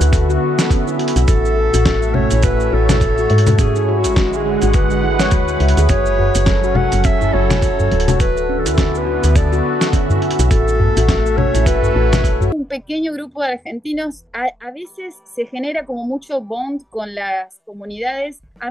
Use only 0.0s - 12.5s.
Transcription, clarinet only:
Already playing: B4
1.28 A4
2.15 C#5
2.44 B4
2.73 A4
3.60 G#4
3.98 F#4
4.36 G#4
4.75 B4
5.89 C#5
6.76 F#5
7.05 E5
7.34 C#5
8.20 B4
8.59 A4
8.67 B4
8.74 A4
8.97 B4
9.36 D5
10.50 A4
11.37 C#5
11.67 B4

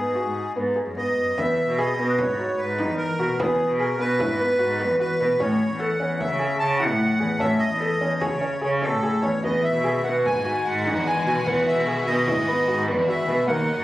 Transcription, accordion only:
Already playing: G#4
0.97 D#5
1.37 E5
1.78 D#5
2.19 C#5
2.58 B4
2.97 A#4
3.39 G#4
3.79 A#4
4.00 B4
5.00 B4
5.39 C#5
5.79 F#5
6.20 E5
6.59 A5
6.78 F#5
7.39 E5
7.59 D#5
8.20 C#5
8.61 C#5
8.81 A4
9.21 C#5
9.43 D#5
9.64 E5
10.04 F#5
10.25 G#5
10.65 F#5
11.06 G#5
11.25 G#5
11.45 F#5
11.67 E5
12.07 D#5
13.08 E5
13.47 F#5

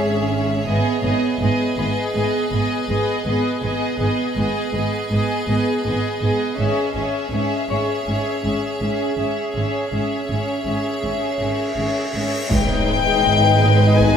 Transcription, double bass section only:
Already playing: G#1
0.66 G#1
1.04 G#1
1.40 G#1
1.78 G#1
2.14 G#1
2.52 G#1
2.89 G#1
3.26 G#1
3.63 G#1
4.00 G#1
4.36 G#1
4.74 G#1
5.12 G#1
5.49 G#1
5.86 G#1
6.22 G#1
6.60 G#1
6.96 G#1
7.32 G#1
7.70 G#1
8.08 G#1
8.44 G#1
8.81 G#1
9.18 G#1
9.55 G#1
9.92 G#1
10.30 G#1
10.66 G#1
11.04 G#1
11.41 G#1
11.76 G#1
12.15 G#1
12.52 G#1

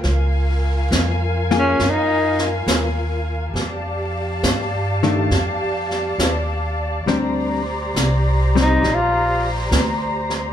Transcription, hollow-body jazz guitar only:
1.51 A#3 F4 G#4
5.03 D#3 A3 D4
7.07 G3 C4 D4
8.55 G3 C4

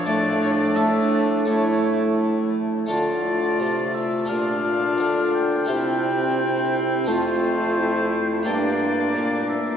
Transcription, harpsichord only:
0.04 A2 D4 E4 A4
0.74 D4 E4 A4
1.45 A3 E4 A4
2.86 A3 F4 A4
2.91 D3
3.60 C3
4.25 A#2 D4 F4 A#4
4.98 D3
5.65 C3 C4 E4 G4
7.04 F3 C4 A4
7.08 F2
8.43 G2 A#3 D4 G4
9.15 A#2

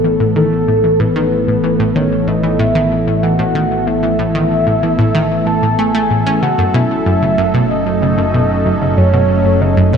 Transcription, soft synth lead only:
Already playing: A4
0.36 A4
1.00 B4
1.96 C#5
2.27 D#5
2.59 E5
3.23 F#5
3.87 E5
5.46 A5
5.79 G#5
6.42 F#5
6.74 E5
7.70 D#5
8.97 C#5
9.61 D#5
9.93 C#5

